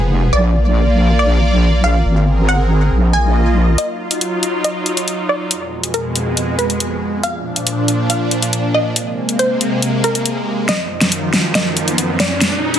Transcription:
Already playing: F1 F3 B3 G#4 B4
0.33 A#1 A#3 F4 D5
1.19 D5
1.84 F5
2.05 G#1 C4 G#4 A#4
2.49 F#5
2.92 A#1 A#3 F4 D#5
3.13 G#5
3.78 F#3 D#4 F4 D#5, closed hi-hat
4.11 closed hi-hat
4.21 closed hi-hat
4.43 closed hi-hat
4.64 D#5, closed hi-hat
4.86 closed hi-hat
4.97 closed hi-hat
5.08 closed hi-hat
5.29 D5
5.51 F2 B2 G#3, closed hi-hat
5.84 closed hi-hat
5.94 A#4, closed hi-hat
6.16 closed hi-hat
6.37 closed hi-hat
6.59 B4, closed hi-hat
6.70 closed hi-hat
6.80 closed hi-hat
7.23 A#2 F3 D4 F5, closed hi-hat
7.56 closed hi-hat
7.67 closed hi-hat
7.88 closed hi-hat
8.10 F5, closed hi-hat
8.31 closed hi-hat
8.42 closed hi-hat
8.53 closed hi-hat
8.74 D#5
8.96 C3 G#3 A#3, closed hi-hat
9.29 closed hi-hat
9.39 C5, closed hi-hat
9.61 closed hi-hat
9.82 closed hi-hat
10.04 A#4, closed hi-hat
10.15 closed hi-hat
10.26 closed hi-hat
10.69 F#2 D#3 F3 D#5, snare, closed hi-hat, riser
11.01 snare, closed hi-hat
11.12 closed hi-hat
11.33 snare, open hi-hat
11.55 D#5, snare, closed hi-hat
11.77 closed hi-hat
11.88 closed hi-hat
11.98 closed hi-hat
12.20 D5, snare, open hi-hat
12.41 F2 B2 G#3, snare, closed hi-hat
12.74 closed hi-hat

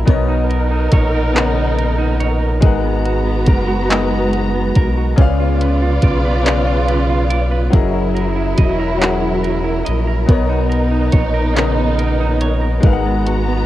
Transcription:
Already playing: F#3 E4 A#4 D#5
0.05 B1 B2 B3 D#4 A#4 C#5, kick, closed hi-hat
0.10 D#5
0.29 D#4
0.50 A#4, closed hi-hat
0.71 D#4
0.92 A#1 C#5, kick, closed hi-hat
1.15 A#4
1.33 C#3 B3 A#4, clap, closed hi-hat
1.38 C#5 F#5
1.56 D#4
1.78 A#4, closed hi-hat
1.98 D#4
2.20 C#5, closed hi-hat
2.41 A#4
2.61 G#1 G#3 B3 D#4 F#4 A#4 A#5, kick, closed hi-hat
2.65 B4 F#5
2.84 B3
3.05 F#4, closed hi-hat
3.26 B3
3.46 F#1 A#4, kick, closed hi-hat
3.68 F#4
3.89 G#3 D#4 A#4, clap, closed hi-hat
3.93 B3 D#5
4.11 B3
4.33 F#4, closed hi-hat
4.54 B3
4.75 B1 A#4, kick, closed hi-hat
4.97 F#4
5.16 C#2 C#3 B3 C#4 F4 B4 D5, kick, closed hi-hat
5.20 D5 F5
5.40 F4
5.61 B4, closed hi-hat
5.82 F4
6.02 B1 D5, kick, closed hi-hat
6.25 B4
6.43 C#3 C#4 B4 D5, closed hi-hat
6.47 F5, clap
6.67 F4
6.88 B4, closed hi-hat
7.09 F4
7.30 D5, closed hi-hat
7.51 B4
7.70 F#1 F#3 C#4 E4 G#4 A#4, kick, closed hi-hat
7.75 A#4 D#5
7.93 E4
8.15 A#4, closed hi-hat
8.36 E4
8.58 E1 D#5, kick, closed hi-hat
8.79 A#4
8.98 F#3 C#4 E4 G#4, closed hi-hat
9.03 A#4 F#5, clap
9.22 E4
9.43 A#4, closed hi-hat
9.64 E4
9.85 A#1 D#5, closed hi-hat
10.07 A#4
10.26 B1 B2 B3 D#4 A#4, kick, closed hi-hat
10.30 C#5 D#5
10.49 D#4
10.70 A#4, closed hi-hat
10.91 D#4
11.12 A#1 C#5, kick, closed hi-hat
11.34 A#4
11.54 C#3 B3 A#4, clap, closed hi-hat
11.58 C#5 D#5
11.77 D#4
11.99 A#4, closed hi-hat
12.20 D#4
12.41 C#5, closed hi-hat
12.62 A#4
12.81 G#1 G#3 B3 D#4 F#4 A#4 A#5, kick, closed hi-hat
12.85 B4 F5
12.93 F#5
13.06 B3
13.26 F#4, closed hi-hat
13.48 B3

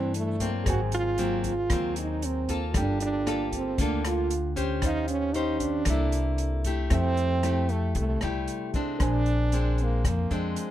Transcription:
Already playing: G2 E3 A3 C4 D4 E4 C5 D5 A5
0.14 A3, closed hi-hat
0.40 F#3 A#3 C4, kick, closed hi-hat
0.64 G#1 G#2 G#4 A#4 C5, kick, cross-stick, closed hi-hat
0.69 F#4 G#5
0.92 F4, closed hi-hat
1.18 F#3 A#3 C4, closed hi-hat
1.44 F4, kick, closed hi-hat
1.70 D#2 D#3 F#3 A#3 C4, kick, cross-stick, closed hi-hat
1.96 D#4, closed hi-hat
2.22 C4, closed hi-hat
2.48 A#3 F4 A4, kick, closed hi-hat
2.72 G1 G3 F4 A4, kick, cross-stick, closed hi-hat
2.77 D4 G5
3.00 D4, closed hi-hat
3.26 A#3 F4 A4, cross-stick, closed hi-hat
3.52 C4, kick, closed hi-hat
3.78 D2 D3 A#3 D4 F4 A4, kick, closed hi-hat
4.05 F4, cross-stick, closed hi-hat
4.30 closed hi-hat
4.56 C#4 G4 C5, kick, closed hi-hat
4.81 D#2 D#3 C#4 D#4 G4 C5, kick, cross-stick, closed hi-hat
4.87 F5
5.08 C#4, closed hi-hat
5.34 C#4 D#4 G4 C5, closed hi-hat
5.60 D4, kick, closed hi-hat
5.84 C2 D4 A4, kick, cross-stick, closed hi-hat
5.89 C3 A#3 E4 A4 E5
6.12 closed hi-hat
6.38 closed hi-hat
6.64 A3 E4 G4, kick, closed hi-hat
6.90 F2 F3 C4 A4 E5, kick, cross-stick, closed hi-hat
6.95 G5
7.17 closed hi-hat
7.43 A3 E4 G4, cross-stick, closed hi-hat
7.69 A3, closed hi-hat
7.95 C2 C3 A3, kick, closed hi-hat
8.21 C2 G3 A3 E4 G4, cross-stick, closed hi-hat
8.48 closed hi-hat
8.74 G#3 C4 D4, kick, closed hi-hat
8.97 A#1 D4 A#4, kick, cross-stick, closed hi-hat
9.01 A#2 D4 C5 G#5
9.26 closed hi-hat
9.52 G#3 C4 D4, closed hi-hat
9.78 closed hi-hat
9.82 A#3
10.04 F2 F3 A#3, kick, cross-stick, closed hi-hat
10.31 F2 G#3 C4 D4, closed hi-hat
10.56 closed hi-hat

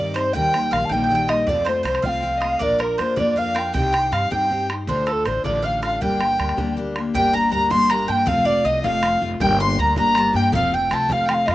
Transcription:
Already playing: G2 D#3 G3 C4 D5
0.00 D#4
0.11 C5 D5
0.15 G3 C4 D#4 C5, bodhran
0.33 D#2 D#3 G3 A#3 D#4 G5, bodhran
0.53 G3 A#3 D#4, bodhran
0.71 A#1 D#3 G3 A#3 D#4 F5, bodhran
0.85 A5
0.89 A#1 G3 A#3 D#4 G5, bodhran
0.94 D#3
1.04 G5
1.09 D#3 G3 A#3 D#4, bodhran
1.15 G5
1.28 G3 A#3 D#4 D#5, bodhran
1.47 F2 F3 A3 C4 F4 D5, bodhran
1.65 A3 F4 C5, bodhran
1.69 C4
1.83 C2 F3 C4 C5, bodhran
1.88 A3
1.95 bodhran
2.02 C2 A3 C4 F4 F5 G5, bodhran
2.07 F3 F5
2.20 F3 C4 F5 G5, bodhran
2.24 A3 F4
2.37 D#5
2.42 A3 C4 F4 F5, bodhran
2.59 A#1 A#3 D4 F4 A#4 D5, bodhran
2.79 D4 F4 A#4, bodhran
2.97 F2 A#3 D4 F4 A#4 C5, bodhran
3.16 F2 A#3 D4 F4 A#4 D5, bodhran
3.36 A#3 D4 F4 A#4 F5, bodhran
3.54 D4 F4 A#4 G5, bodhran
3.59 G5
3.73 C2 C4 D#4 G4 C5 G5, bodhran
3.93 D#4 G4 C5 G5, bodhran
4.11 G2 C4 D#4 G4 C5 F5, bodhran
4.30 G2 C4 D#4 G4 C5 G5, bodhran
4.49 C4 D#4 G4 C5, bodhran
4.69 D#4 C5, bodhran
4.87 D2 A2 D3 D4 F4 A4 C5, bodhran
5.06 D3 D4 F4 A4 C5, bodhran
5.12 A4
5.25 A1 D3 D4 F4 A4 C5, bodhran
5.44 A1 D2 A2 D3 D4 F4 A4 D5, bodhran
5.62 D3 D4 F4 A4 F5, bodhran
5.82 D3 D4 F4 A4 F5, bodhran
6.01 G1 G3 A#3 D4 G4 G5, bodhran
6.19 A#3 D4 G4, bodhran
6.38 D2 G3 A#3 D4 G4, bodhran
6.49 bodhran
6.57 D2 G3 A#3 D4 G4, bodhran
6.77 G3 A#3 D4 G4, bodhran
6.96 A#3 D4 G4, bodhran
7.14 G1 G3 A#3 D4 G4 G5, bodhran
7.33 A#3 D4 A#5, bodhran
7.51 D2 G3 A#3 D4 G4 A#5
7.70 G1 G3 A#3 D4 G4 C6, bodhran
7.89 G3 A#3 D4 G4 A#5, bodhran
8.08 G2 A#3 D4 G4 G5 A5
8.26 F1 F3 A3 C4 F4 F5, bodhran
8.45 A3 C4 F4 D5, bodhran
8.64 C2 F3 A3 C4 F4 D#5
8.83 F1 F3 A3 C4 F4 F5, bodhran
9.02 F3 A3 C4 F4, bodhran
9.21 F1 A3 C4 F4
9.40 G1 G3 A#3 D4 G4 G5, bodhran
9.60 A#3 D4 G4 C6
9.78 D2 G3 A#3 D4 G4 A#5
9.96 G1 G3 A#3 D4 G4 A#5, bodhran
10.15 G3 A#3 D4 G4 A5, bodhran
10.33 G2 A#3 D4 G4 G5
10.52 F1 F3 A3 C4 F4 F5, bodhran
10.72 A3 C4 F4 G5, bodhran
10.90 C2 F3 A3 C4 F4 A5, bodhran
11.09 F1 F3 A3 C4 F4 F5, bodhran
11.13 F5
11.26 F3 A3 C4 G5, bodhran
11.30 F4 F5 G5
11.34 F5
11.45 F2 A3 F4 D#5 F5, bodhran
11.50 C4 F5

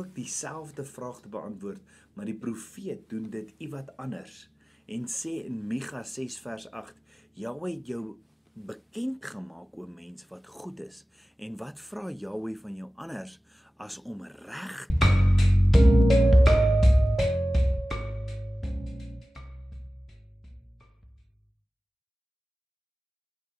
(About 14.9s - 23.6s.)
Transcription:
15.01 F#1, cross-stick, closed hi-hat
15.38 closed hi-hat
15.74 A#1 G#3 C4 C#4 A#4, kick, closed hi-hat
16.10 C#5, closed hi-hat
16.33 kick
16.46 G#1 D#5, cross-stick, closed hi-hat
16.83 kick, closed hi-hat
17.18 F1 C#5, closed hi-hat
17.55 kick, closed hi-hat
17.77 muted fingered electric bass stroke
17.90 G#1, cross-stick, closed hi-hat
18.28 closed hi-hat
18.63 A#1 G#3 C#4 C5, kick, closed hi-hat
18.86 closed hi-hat
19.00 closed hi-hat
19.21 closed hi-hat
19.35 C2, cross-stick, closed hi-hat
19.72 kick, closed hi-hat
20.08 G#1, closed hi-hat
20.44 A#1, kick, closed hi-hat
20.80 G#1, cross-stick, closed hi-hat
21.03 kick
21.18 closed hi-hat

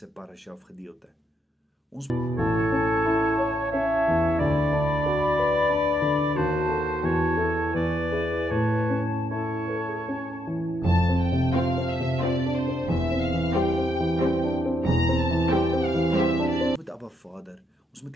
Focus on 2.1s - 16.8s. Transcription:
Already playing: E2 B2 B3 E4 D5
2.36 A1 A4 C#5 A5
2.72 C#4
3.05 E4
3.38 C#5
3.71 C#4 C#5 E5 A5
4.08 E2
4.39 D2 D5 B5
4.73 D4
5.06 F#4
5.39 B4
5.70 D4
6.02 D3
6.35 D#2 F#4 C5 A5
6.69 F#4 A4
7.02 E2 C#5 A5
7.37 E4 A4
7.73 E2 B4 D5 G#5
8.12 E4 G#4
8.49 A2 B4 C#5 A5
8.90 C#4
9.30 E4 A4 C#5 A5
9.68 A4 B4
9.77 A4
9.88 G#4
9.98 A4
10.08 C#4
10.47 E3
10.85 F1 F2 A5
11.09 C4
11.21 G5
11.32 C3
11.55 C4 F4 C5 F5
11.78 C4
11.90 E5
12.01 C3
12.22 C4 F4 C5 D5
12.46 D4
12.57 C5
12.68 C4
12.88 E1 E2 E5
13.11 C4
13.23 F5
13.34 E3
13.54 G3 C4 G4 C5 G5
13.78 C4
14.00 E3
14.21 G3 C4 G4 C5
14.44 D4
14.65 C4
14.85 E1 E2 A#5
15.09 C4
15.19 A5
15.31 E3
15.51 G3 C4 G4 C5 G5
15.73 C4
15.85 F5
15.94 E3
16.16 G3 C4 G4 C5 E5
16.39 D4
16.49 D5
16.61 C4

